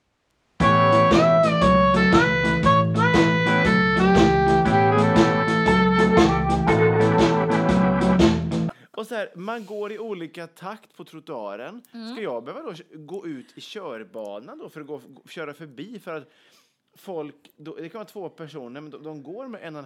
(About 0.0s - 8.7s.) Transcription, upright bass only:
0.60 A1
1.11 A1
1.61 C#2
2.12 C#2
2.63 A1
3.14 A1
3.65 C#2
4.15 C#2
4.65 A1
5.16 A1
5.66 C#2
6.17 C#2
6.67 A1
7.19 A1
7.69 C#2
8.19 E2

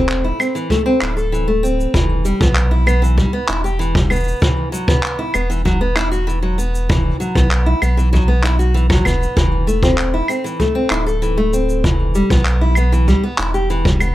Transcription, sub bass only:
Already playing: E1
1.02 D1
1.94 E1
2.41 B1
3.49 E1
5.35 E1
7.36 B1
7.82 B1
8.90 A1
9.06 E1
9.37 E1
10.91 D1
11.84 E1
12.30 B1
13.39 E1

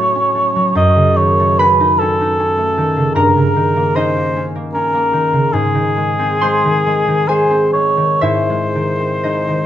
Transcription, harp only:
Already playing: A2 F#3 A3 C#4 F#4 C#5 F#5 C#6
0.15 C#4
0.35 A3
0.56 F#3
0.75 F#2
0.96 C#3
1.17 D#3
1.40 A3
1.59 C#4 B4 B5
1.80 D#4
2.01 C#4
2.21 D#4
2.39 C#4
2.57 A3
2.78 D#3
2.96 C#3
3.15 G2 A#4 A#5
3.37 C#3
3.56 D#3
3.76 A#3
3.96 C#4 D#4 D#5
4.17 A#3
4.36 C#4
4.55 A#3
4.75 C#4
4.94 A#3
5.13 D#3
5.33 C#3
5.53 G#2
5.75 D#3
5.96 G#3
6.19 C4
6.41 G#3 C5 C6
6.65 D#3
6.87 G#3
7.08 D#3
7.28 G#3 G#4 G#5
7.51 C4
7.74 G#3
7.97 D#3
8.21 G#2 E4 E5
8.50 G#3
8.75 D#3
9.00 C4
9.23 G#3 D#4 D#5
9.48 D#3

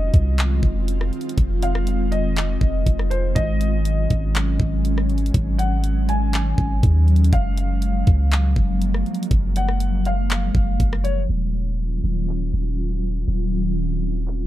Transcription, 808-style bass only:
Already playing: F1
0.14 C2
0.63 F1
1.38 F1
2.61 F1
2.86 F1
3.36 G#1
4.11 G#1
4.60 G#1
5.34 G#1
6.58 G#1
6.83 D#2
7.33 F#1
8.07 C#2
8.56 F#1
9.31 F#1
10.55 F#1
10.80 F#1
11.29 D#1
12.04 D#1
12.53 D#1
13.28 D#1

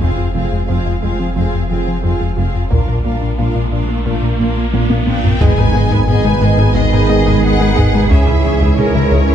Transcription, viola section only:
0.00 C4 F4
0.34 C4 F4
0.69 C4 F4
1.03 C4 F4
1.36 C4 F4
1.69 C4 F4
2.04 C4 F4
2.37 C4 F4
2.71 D4 F4
3.05 D4 F4
3.39 D4 F4
3.72 D4 F4
4.07 D4 F4
4.39 D4 F4
4.72 D4 F4
5.06 D4 F4
5.40 B3 G#4
5.57 D#4 B4
5.74 B3 G#4
5.90 D#4 B4
6.07 B3 G#4
6.24 D#4 B4
6.40 B3 G#4
6.58 D#4 B4
6.75 B3 G#4
6.93 D#4 B4
7.09 B3 G#4
7.26 D#4 B4
7.43 B3 G#4
7.59 D#4 B4
7.77 B3 G#4
7.94 D#4 B4
8.10 C#4 G#4
8.26 E4
8.44 C#4 G#4
8.61 E4
8.77 C#4 G#4
8.95 E4
9.11 C#4 G#4
9.28 E4

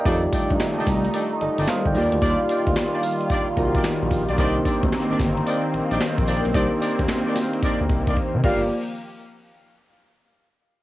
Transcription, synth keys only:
Already playing: D#5
0.00 A#4
0.05 A3 D#4 F4 G4 C#5
0.14 D5
1.42 A4 D#5
1.69 C5 F5
1.87 D5 G5
1.95 A#3 D#4 F4 G4 D5
3.58 A#3 D#4 F4 F#4 A#4
3.65 G4
4.38 A#3 D4 D#4 G4 C5
6.54 A#3 D4 D#4 G4 C5
8.44 A#3 F4 G4 D5

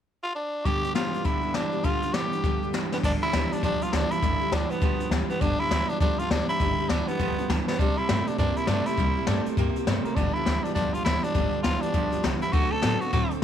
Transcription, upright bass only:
3.04 G1
3.22 muted upright bass stroke
3.33 D2
3.51 muted upright bass stroke
3.63 D2
3.81 muted upright bass stroke
3.93 D2
4.12 muted upright bass stroke
4.22 G1
4.41 muted upright bass stroke
4.52 D2
4.70 muted upright bass stroke
4.82 D2
4.99 muted upright bass stroke
5.10 D2
5.29 muted upright bass stroke
5.41 G1
5.59 muted upright bass stroke
5.70 D2
5.88 muted upright bass stroke
6.01 D2
6.18 muted upright bass stroke
6.30 D2
6.49 muted upright bass stroke
6.60 G1
6.78 muted upright bass stroke
6.89 D2
7.07 muted upright bass stroke
7.20 D2
7.38 muted upright bass stroke
7.49 D2
7.68 muted upright bass stroke
7.79 C2
7.98 muted upright bass stroke
8.09 G2
8.28 muted upright bass stroke
8.38 G2
8.57 muted upright bass stroke
8.68 G2
8.87 muted upright bass stroke
8.97 C2
9.16 muted upright bass stroke
9.28 G2
9.46 muted upright bass stroke
9.57 G2
9.75 muted upright bass stroke
9.87 G2
10.04 muted upright bass stroke
10.17 G1
10.35 muted upright bass stroke
10.46 D2
10.65 muted upright bass stroke
10.76 D2
10.94 muted upright bass stroke
11.06 D2
11.24 muted upright bass stroke
11.35 G1
11.53 muted upright bass stroke
11.64 D2
11.83 muted upright bass stroke
11.94 D2
12.13 muted upright bass stroke
12.24 C2
12.43 muted upright bass stroke
12.54 D2
12.72 muted upright bass stroke
12.84 A2
13.02 muted upright bass stroke
13.13 A2
13.31 muted upright bass stroke

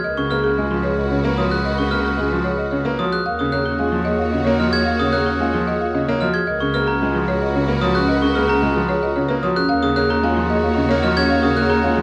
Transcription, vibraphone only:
0.05 A#4
0.32 G#4
0.45 C#4
0.59 F4
0.86 G#4
1.00 F4
1.39 F#4
1.66 A#4
1.93 G#4
2.06 C#4
2.20 F4
2.47 G#4
2.60 F4
3.01 F#4
3.28 A#4
3.54 G#4
3.67 C#4
3.81 F4
4.07 G#4
4.20 F4
4.61 F#4
4.87 A#4
5.14 G#4
5.28 C#4
5.41 F4
5.68 G#4
5.82 F4
6.21 F#4
6.48 A#4
6.75 G#4
6.88 C#4
7.03 F4
7.29 G#4
7.43 F4
7.83 F#4
7.96 C#4
8.10 A#4
8.36 G#4
8.50 C#4
8.63 F4
8.90 G#4
9.04 F4
9.43 F#4
9.57 C#4
9.70 A#4
9.97 G#4
10.10 C#4
10.23 F4
10.50 G#4
10.64 F4
11.04 F#4
11.17 C#4
11.30 A#4
11.57 G#4
11.71 C#4
11.84 F4

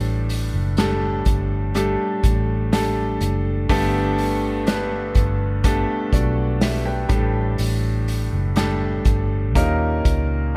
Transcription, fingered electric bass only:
Already playing: A1
0.54 F#1
1.26 G1
2.24 A1
3.21 F#1
3.70 G1
5.16 G1
6.13 B1
7.10 A1
7.59 A1
8.33 F#1
9.06 G1
9.56 D#2
10.06 C#2

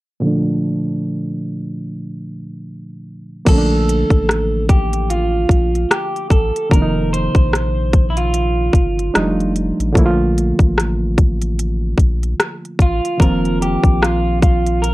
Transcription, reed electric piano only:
0.20 A#2 D3 F3
0.25 A3 D4
3.45 D3 F3 A#3
3.50 A3 C#4
3.58 D4
6.69 C3 D#3 F3
6.74 A#3 D4
6.82 D#4
9.14 F3 G3 G#3 D4 D#4
9.23 A3
9.93 D3 F3 A3
9.97 A#3 E4
10.06 F4
13.18 D#3 F3 A#3
13.23 C4 F4

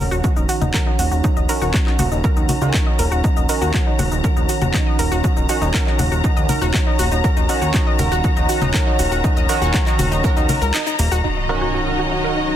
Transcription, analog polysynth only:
Already playing: D#3 C#4 F#4
1.49 D#3 C#4 F#4
2.62 D#3 C#4 F#4
3.49 D#3 C#4 F#4
5.49 D#3 C#4 F#4
7.49 D#3 C#4 F#4
9.49 D#3 C#4 F#4
11.49 D#3 C#4 F#4

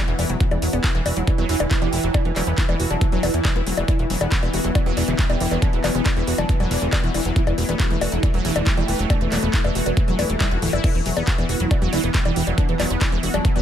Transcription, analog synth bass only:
0.08 E1
0.19 E1
0.30 E1
0.51 E1
0.62 E1
0.73 E1
0.95 E1
1.06 E1
1.17 E1
1.38 E1
1.49 E1
1.60 E1
1.82 E1
1.93 E1
2.04 E1
2.25 E1
2.36 E1
2.47 E1
2.69 E1
2.80 E1
2.90 E1
3.12 E1
3.23 E1
3.34 E2
3.56 E1
3.67 E1
3.77 E1
3.99 E1
4.10 E1
4.21 E1
4.43 E1
4.54 E1
4.64 E1
4.86 E1
4.97 E1
5.08 E1
5.30 E1
5.41 E1
5.51 E1
5.73 E1
5.84 E1
5.95 E1
6.17 E1
6.27 E1
6.38 E1
6.60 E1
6.71 E1
6.82 E1
7.03 E1
7.14 E1
7.25 E1
7.47 E1
7.58 E1
7.69 E1
7.90 E1
8.01 E1
8.12 E1
8.34 E1
8.45 E1
8.56 E1
8.77 E1
8.88 E1
8.99 E1
9.21 E1
9.32 E1
9.43 E1
9.64 E1
9.75 E1
9.86 E1
10.08 E1
10.19 E1
10.30 E1
10.51 E1
10.62 D1
10.73 F#1
10.95 E1
11.06 E1
11.17 E1
11.38 E1
11.49 E1
11.60 E1
11.82 E1
11.93 E1
12.04 E1
12.25 E1
12.36 E1
12.47 E1
12.69 E1
12.80 E1
12.90 E1
13.12 E1
13.23 E1
13.34 E1
13.56 E1

